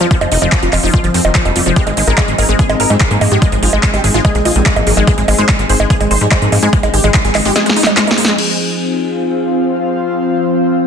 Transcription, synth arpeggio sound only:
0.01 F3
0.11 F3
0.21 F3
0.32 F3
0.42 F3
0.52 F3
0.63 F3
0.73 F4
0.83 F3
0.94 F4
1.04 F3
1.14 F3
1.25 D#3
1.35 F3
1.45 G3
1.56 G3
1.66 F3
1.76 G#3
1.87 G#3
1.97 G#3
2.07 G#3
2.18 G#3
2.28 G#3
2.38 G#4
2.49 G#3
2.59 G#4
2.70 G#3
2.80 G#3
2.90 G3
3.01 G#3
3.11 A#3
3.21 A#3
3.32 G#3
3.42 G#3
3.52 G#3
3.63 G#3
3.73 G#3
3.83 G#3
3.94 G#3
4.04 G#4
4.14 G#3
4.25 G#4
4.35 G#3
4.45 G#3
4.56 G3
4.66 G#3
4.76 A#3
4.87 A#3
4.97 G#3
5.07 G#3
5.18 G#3
5.28 G#3
5.38 G#3
5.49 G#3
5.59 G#3
5.69 G#4
5.80 G#3
5.90 G#4
6.01 G#3
6.11 G#3
6.21 G3
6.32 G#3
6.42 A#3
6.52 A#3
6.63 G#3
6.73 G#3
6.83 G#3
6.94 G#3
7.04 G#3
7.14 G#3
7.25 G#3
7.35 G#4
7.45 G#3
7.56 G#4
7.66 G#3
7.76 G#3
7.87 G3
7.97 G#3
8.07 A#3
8.18 A#3
8.28 G#3

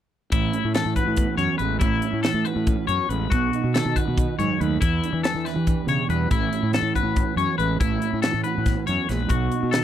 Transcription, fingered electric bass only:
0.33 A1
0.64 A2
0.85 A2
1.07 A2
1.38 F#2
1.60 A1
1.81 A1
2.13 A2
2.34 A2
2.56 A2
2.88 F#2
3.09 A1
3.32 B1
3.64 B2
3.86 B2
4.08 B2
4.39 G#2
4.61 D#2
4.82 E2
5.13 E3
5.35 E3
5.56 E3
5.87 C#3
6.09 E2
6.31 A1
6.63 A2
6.82 A2
7.03 A2
7.36 F#2
7.59 A1
7.80 A1
8.13 A2
8.34 A2
8.58 A2
8.88 F#2
9.09 A#1
9.30 B1
9.63 B2

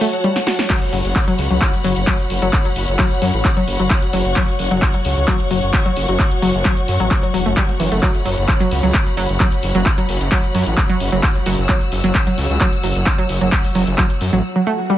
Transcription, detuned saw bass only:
0.93 F#1
1.05 F#1
1.38 C#2
1.51 C#2
1.84 F#1
1.96 F#1
2.30 F#1
2.42 F#1
2.76 F#1
2.88 F#1
3.22 F#2
3.34 A1
3.68 F#1
3.80 F#1
4.13 F#1
4.25 F#1
4.59 F#1
4.71 F#1
5.05 C#2
5.17 C#2
5.51 F#1
5.63 F#1
5.96 F#1
6.08 F#1
6.42 F#1
6.54 F#1
6.88 F#2
7.00 A1
7.34 E1
7.46 F#1
7.80 F#1
7.92 F#1
8.26 F#1
8.38 F#1
8.71 C#2
8.83 C#2
9.17 F#1
9.29 F#1
9.63 F#1
9.75 F#1
10.09 F#1
10.21 F#1
10.55 F#2
10.67 A1
11.00 F#1
11.12 F#1
11.46 F#1
11.58 F#1
11.92 F#1
12.04 F#1
12.38 C#2
12.50 C#2
12.84 F#1
12.96 F#1
13.29 F#1
13.41 F#1
13.75 F#1
13.87 F#1
14.21 F#2
14.33 A1

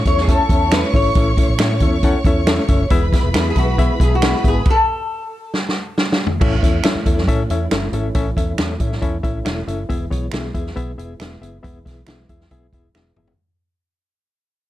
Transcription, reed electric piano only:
0.07 C#4 E4 A4 E5
0.29 C#4 E4 A4 E5
0.51 C#4 E4 A4 E5
0.72 C#4 E4 A4 E5
0.94 C#4 E4 A4 E5
1.17 A2 C#4 E4 A4 E5
1.38 C#4 E4 A4 E5
1.60 C#4 E4 A4 E5
1.82 C#4 E4 A4 E5
2.04 C#4 E4 A4 F#5
2.26 C#4 E4 A4 E5
2.47 C#4 E4 A4 E5
2.69 C#4 E4 A4 E5
2.91 E3 B3 E4 G#4 E5
3.13 B3 E4 G#4 E5
3.35 B3 E4 G#4 E5
3.57 B3 E4 G#4 E5
3.79 B3 E4 G#4 E5
4.00 B3 E4 G#4 E5
4.23 B3 E4 G#4 E5
4.44 B3 E4 G#4 E5
6.41 A2 C#4 E4 A4 E5
6.63 C#4 E4 A4 E5
6.84 C#4 E4 A4 E5
7.06 C#4 E4 A4 E5
7.28 C#4 E4 A4 E5
7.51 C#4 E4 A4 E5
7.72 C#4 E4 A4 E5
7.93 C#4 E4 A4 E5
8.15 A2 C#4 E4 A4 E5
8.37 C#4 E4 A4 E5
8.59 C#4 E4 A4 E5
8.80 C#4 E4 A4 E5
9.02 C#4 E4 A4 E5
9.23 C#4 E4 A4 E5
9.45 C#4 E4 A4 E5
9.67 C#4 E4 A4 E5
9.89 E3 B3 E4 G#4 E5
10.11 B3 E4 G#4 C#5
10.33 B3 E4 G#4 E5
10.54 B3 E4 G#4 E5
10.76 B3 E4 G#4 E5
10.98 B3 E4 G#4 E5
11.20 B3 E4 G#4 E5
11.41 B3 E4 G#4 E5
11.63 E3 B3 E4 G#4 E5
11.85 B3 E4 G#4 E5
12.07 B3 E4 G#4 E5
12.29 B3 E4 G#4 E5
12.51 B3 E4 G#4 E5
12.74 B3 E4 G#4 E5
12.95 B3 E4 G#4 E5
13.17 B3 E4 G#4 E5

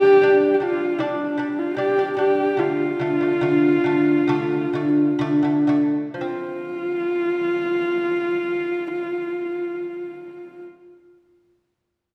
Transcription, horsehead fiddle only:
Already playing: G4
0.54 G4
0.63 F4
1.01 D4
1.59 F4
1.78 G4
2.19 G4
2.60 F4
6.19 F4

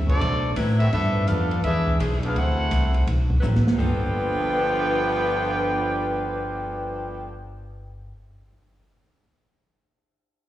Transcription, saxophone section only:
0.56 F#3 C4 E4 B4
1.99 F3 D4 E4 G#4
3.40 F#3 C4 E4 B4
3.77 F3 B3 F4 A4

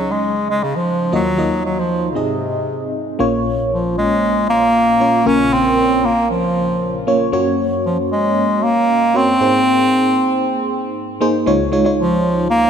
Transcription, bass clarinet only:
Already playing: F#3
0.11 G#3
0.50 G#3
0.63 C#3
0.76 F3
1.15 F#3
1.66 F#3
1.79 F3
2.11 C#3
2.19 C3
3.73 F3
3.98 G#3
4.50 A#3
5.27 C#4
5.53 C4
6.05 A#3
6.31 F3
7.86 F3
8.12 G#3
8.64 A#3
9.17 C4
12.00 F3
12.50 A#3

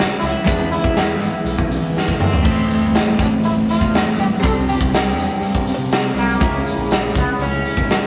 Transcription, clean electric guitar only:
Already playing: C#3 G#3 C#4 E4
0.44 E3 G#3 B3 E4
2.43 A2 E3 A3 C4 E4
4.40 C3 G3 C4 D4
6.40 C#3 G#3 C#4 E4

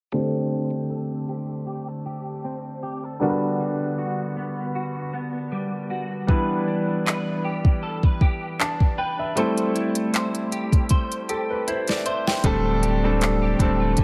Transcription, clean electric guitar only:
0.13 D3 A4
0.52 C4
0.90 A4
1.29 G4
1.67 G4
1.88 A4
2.06 G4
2.44 C4
2.83 G4
3.04 A4
3.21 D3 F#4
3.60 G3
3.98 F#4
4.37 B3
4.75 F#4
5.13 B3
5.52 G3
5.90 F#4
6.29 E3 B4
6.67 D4
7.06 B4
7.44 G4
7.83 A4
8.04 B4
8.22 G4
8.60 D4
8.98 B4
9.36 A3 C5
9.75 E4
10.14 C5
10.52 G4
10.90 C5
11.29 G4
11.67 E4
12.06 C5
12.44 D3
12.65 C4
12.83 G4
13.04 C4
13.21 A3
13.42 G4
13.59 C4
13.80 A3
13.98 D3

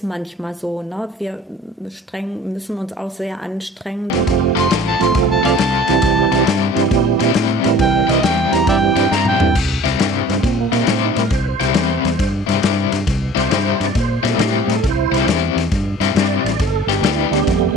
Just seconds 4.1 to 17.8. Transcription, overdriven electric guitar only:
4.56 F3 C4 F4 A4
4.71 F3 C4 F4 A4
5.43 F3 C4 F4 A4
5.59 F3 C4 F4 A4
6.32 C3 G3 C4 E4
6.47 C3 G3 C4 E4
7.20 C3 G3 C4 E4
7.34 C3 G3 C4 E4
8.07 C3 G3 C4 E4
8.23 C3 G3 C4 E4
8.96 C3 G3 C4 E4
9.12 C3 G3 C4 E4
9.84 C3 G3 C4 E4
10.00 C3 G3 C4 E4
10.72 C3 G3 C4 E4
10.87 C3 G3 C4 E4
11.60 C3 G3 C4 E4
11.73 C3 G3 C4 E4
12.47 C3 G3 C4 E4
12.61 C3 G3 C4 E4
13.35 C3 G3 C4 E4
13.50 C3 G3 C4 E4
14.23 C3 G3 C4 E4
14.38 C3 G3 C4 E4
15.12 C3 G3 C4 E4
15.28 C3 G3 C4 E4
16.01 C3 G3 C4 E4
16.15 C3 G3 C4 E4
16.89 G3 B3 D4 G4
17.03 G3 B3 D4 G4

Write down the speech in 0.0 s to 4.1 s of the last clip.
manchmal so. Ne? Wir streng, müssen uns auch sehr anstrengen,